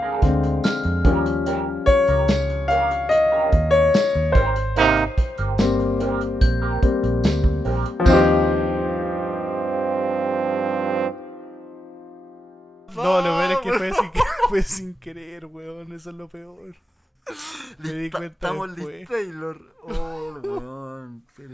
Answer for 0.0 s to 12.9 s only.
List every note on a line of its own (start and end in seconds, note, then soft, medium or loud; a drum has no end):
0.00 0.19 D2 medium
0.00 0.22 D3 medium
0.00 0.23 G#3 medium
0.00 0.23 C4 medium
0.00 0.21 D4 medium
0.00 0.21 G#4 medium
0.00 0.21 A#4 medium
0.00 0.59 F5 medium
0.00 1.07 G5 medium
0.00 1.07 G#5 loud
0.00 0.79 D6 medium
0.00 0.63 F6 medium
0.00 1.25 G6 medium
0.22 0.59 D2 medium
0.22 0.59 D3 medium
0.22 0.60 G#3 soft
0.22 0.60 C4 medium
0.22 muted clean electric guitar stroke soft
0.22 kick medium
0.22 snare soft
0.22 closed hi-hat medium
0.43 muted clean electric guitar stroke medium
0.43 closed hi-hat soft
0.64 1.42 F6 medium
0.64 snare loud
0.64 closed hi-hat medium
0.64 tambourine medium
0.83 1.05 F2 medium
0.83 muted clean electric guitar stroke soft
0.83 closed hi-hat soft
1.04 1.77 D#2 medium
1.04 4.31 F3 medium
1.04 4.31 G3 medium
1.04 1.24 C#4 medium
1.04 4.31 C#4 medium
1.04 1.24 G4 medium
1.04 1.24 A#4 medium
1.04 kick loud
1.04 closed hi-hat medium
1.26 muted clean electric guitar stroke soft
1.26 closed hi-hat medium
1.46 1.65 C#4 medium
1.46 1.65 G4 medium
1.46 1.66 A#4 medium
1.46 closed hi-hat loud
1.86 2.72 C#5 loud
1.86 muted clean electric guitar stroke soft
1.86 kick medium
1.86 closed hi-hat medium
2.08 3.49 C#2 medium
2.08 2.23 C#4 soft
2.08 2.23 G4 medium
2.08 2.23 A#4 medium
2.08 closed hi-hat medium
2.28 muted clean electric guitar stroke soft
2.28 snare loud
2.28 closed hi-hat medium
2.28 tambourine medium
2.50 muted clean electric guitar stroke soft
2.50 closed hi-hat soft
2.68 2.89 C#4 medium
2.68 2.89 G4 medium
2.68 2.90 A#4 medium
2.68 3.11 F5 loud
2.68 closed hi-hat medium
2.91 muted clean electric guitar stroke soft
2.91 closed hi-hat medium
3.09 3.74 D#5 loud
3.09 muted clean electric guitar stroke soft
3.09 closed hi-hat medium
3.32 3.51 C#4 medium
3.32 3.51 G4 medium
3.32 3.51 A#4 medium
3.52 3.89 D#2 medium
3.52 muted clean electric guitar stroke soft
3.52 kick medium
3.52 closed hi-hat medium
3.71 4.30 C#5 loud
3.71 muted clean electric guitar stroke soft
3.71 closed hi-hat soft
3.94 snare loud
3.94 closed hi-hat medium
3.94 tambourine medium
4.15 4.33 D#2 medium
4.15 muted clean electric guitar stroke soft
4.32 5.07 G#1 loud
4.32 4.54 C4 medium
4.32 4.54 G4 medium
4.32 4.54 A#4 medium
4.32 5.95 C5 medium
4.32 kick loud
4.32 closed hi-hat medium
4.56 muted clean electric guitar stroke soft
4.56 closed hi-hat medium
4.76 5.04 C3 medium
4.76 5.04 A#3 medium
4.76 4.95 C4 medium
4.76 5.04 D#4 loud
4.76 4.95 G4 medium
4.76 4.96 A#4 medium
4.76 closed hi-hat loud
4.97 closed hi-hat soft
5.18 muted clean electric guitar stroke soft
5.18 kick medium
5.18 closed hi-hat medium
5.38 6.37 G1 medium
5.38 5.53 C4 soft
5.38 5.53 G4 medium
5.38 5.53 A#4 medium
5.38 closed hi-hat medium
5.58 6.14 G3 medium
5.58 6.14 A#3 medium
5.58 6.14 C4 medium
5.58 muted clean electric guitar stroke soft
5.58 snare loud
5.58 closed hi-hat medium
5.58 tambourine medium
5.79 muted clean electric guitar stroke soft
5.79 closed hi-hat soft
6.00 6.19 C4 medium
6.00 6.19 G4 medium
6.00 6.19 A#4 medium
6.00 closed hi-hat medium
6.21 muted clean electric guitar stroke soft
6.21 closed hi-hat medium
6.41 6.77 A#1 medium
6.41 8.04 G6 medium
6.41 muted clean electric guitar stroke soft
6.41 kick medium
6.41 closed hi-hat medium
6.62 6.81 C4 medium
6.62 6.81 G4 medium
6.62 6.81 A#4 medium
6.82 7.19 G3 soft
6.82 7.20 A#3 soft
6.82 7.20 C4 medium
6.82 muted clean electric guitar stroke soft
6.82 muted fingered electric bass stroke soft
6.82 kick medium
6.82 closed hi-hat medium
7.03 7.21 A#1 medium
7.03 muted clean electric guitar stroke soft
7.03 closed hi-hat soft
7.24 7.60 D2 loud
7.24 snare loud
7.24 closed hi-hat medium
7.24 tambourine medium
7.44 muted clean electric guitar stroke soft
7.44 kick medium
7.65 7.83 A#1 medium
7.65 7.84 C4 medium
7.65 7.84 G4 medium
7.65 7.84 A#4 medium
7.65 open hi-hat soft
7.85 muted clean electric guitar stroke soft
7.85 closed hi-hat medium
8.00 11.00 F3 medium
8.04 11.07 D#2 medium
8.04 11.06 G2 medium
8.04 11.06 F3 medium
8.04 11.04 C4 medium
8.04 11.06 C4 medium
8.04 11.55 F4 medium
8.04 11.58 G4 medium
8.04 11.06 G6 medium
8.04 kick loud
8.04 crash medium
8.04 tambourine medium
8.09 11.09 D#4 medium
8.09 11.60 C5 medium
8.13 11.13 G4 medium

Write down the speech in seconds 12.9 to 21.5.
papá, No, lo peor es que fue sin, fue sin querer, weón. Eso es lo peor. Me di Ta- cuenta Estamos. Liz Taylor. Oh, weón.